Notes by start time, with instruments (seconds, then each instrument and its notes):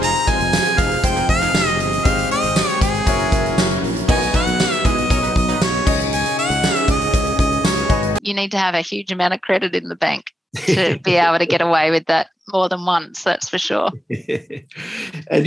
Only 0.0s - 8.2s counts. Already playing: fretless electric bass F1, distorted electric guitar F2 C3 F3, analog synth pad F3 C4 D#4 G#4, grand piano C4 D#4 F4 G#4 C5
0.02 analog polysynth F3 D#4 G#4, harmonica A#5, closed hi-hat
0.15 closed hi-hat
0.27 analog polysynth G#3 F4 C5, harmonica G#5, kick, closed hi-hat
0.40 fretless electric bass F1, closed hi-hat
0.53 snare, tambourine
0.66 closed hi-hat
0.78 fretless electric bass F1, distorted electric guitar C3 F3, analog polysynth F3 D#4 G#4, harmonica F5, kick, closed hi-hat
0.91 closed hi-hat
1.03 fretless electric bass F1, distorted electric guitar F2 C3 F3, analog polysynth G#3 F4 C5, harmonica G5, kick, closed hi-hat
1.16 analog polysynth F3 D#4 G#4, closed hi-hat
1.29 fretless electric bass F1, harmonica F5, kick, closed hi-hat
1.42 analog polysynth F3 D#4 G#4, closed hi-hat
1.54 fretless electric bass F1, distorted electric guitar F2 C3 F3, snare, tambourine
1.68 harmonica D#5, closed hi-hat
1.80 fretless electric bass G1, harmonica D#5, closed hi-hat
1.93 closed hi-hat
2.04 fretless electric bass G#1, distorted electric guitar G#2 D#3 G#3, analog synth pad G#3 G5, grand piano C4 D#4 G4 G#4 C5, harmonica F5, kick, closed hi-hat
2.19 closed hi-hat
2.31 harmonica D#5, closed hi-hat
2.43 fretless electric bass G#1, closed hi-hat
2.56 snare, tambourine
2.69 closed hi-hat
2.80 fretless electric bass G#1, distorted electric guitar D#3 G#3, harmonica G#4, kick, closed hi-hat
2.94 closed hi-hat
3.06 fretless electric bass F#1, distorted electric guitar F#2 C#3 F#3, analog synth pad F#3 C#4 E4 A#4, grand piano C#4 E4 F#4 A#4 C#5, kick, closed hi-hat
3.20 closed hi-hat
3.32 fretless electric bass F#1, kick, closed hi-hat
3.46 closed hi-hat
3.57 fretless electric bass F#1, distorted electric guitar F#2 C#3 F#3, snare, tambourine
3.71 closed hi-hat
3.83 fretless electric bass A#1, open hi-hat
3.96 closed hi-hat
4.08 fretless electric bass B1, analog polysynth D#3 B3 F#4, analog synth pad F#3 B3 D#4, grand piano B3 D#4 F#4 B4 D#5, harmonica G#5, kick, crash
4.22 closed hi-hat
4.34 analog polysynth F#3 D#4 B4, harmonica F#5, kick, closed hi-hat
4.47 fretless electric bass B1, closed hi-hat
4.60 snare, tambourine
4.73 harmonica E5, closed hi-hat
4.85 fretless electric bass B1, analog polysynth G#3 E4 G#4, harmonica D#5, kick, closed hi-hat
4.98 closed hi-hat
5.10 fretless electric bass B1, analog polysynth C#4 A#4 C#5, kick, closed hi-hat
5.23 analog polysynth F#3 D#4 B4, closed hi-hat
5.36 fretless electric bass B1, harmonica D#5, kick, closed hi-hat
5.48 analog polysynth F#3 D#4 B4, closed hi-hat
5.61 fretless electric bass B1, harmonica C#5, snare, tambourine
5.75 closed hi-hat
5.85 fretless electric bass C#2, analog synth pad C#3 C#4 G#4, grand piano C#4 D#4 G#4 C#5 D#5, kick, crash
6.00 closed hi-hat
6.13 harmonica G#5, closed hi-hat
6.26 closed hi-hat
6.39 harmonica F#5, closed hi-hat
6.50 fretless electric bass C#2, closed hi-hat
6.63 snare, tambourine
6.76 closed hi-hat
6.88 fretless electric bass C#2, harmonica D#5, kick, closed hi-hat
7.01 closed hi-hat
7.14 fretless electric bass C#2, kick, closed hi-hat
7.27 closed hi-hat
7.39 fretless electric bass C#2, harmonica D#5, kick, closed hi-hat
7.53 closed hi-hat
7.65 fretless electric bass C#2, harmonica C#5, snare, tambourine
7.78 closed hi-hat
7.89 fretless electric bass G#1, analog synth pad G#3 F#4 B4, grand piano D#4 F#4 G#4 B4 D#5, kick, closed hi-hat
8.03 closed hi-hat
8.15 analog polysynth D#3 G#4, closed hi-hat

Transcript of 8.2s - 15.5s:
you need to have a huge amount of credit in the bank to be able to get away with that more than once, that's for sure. and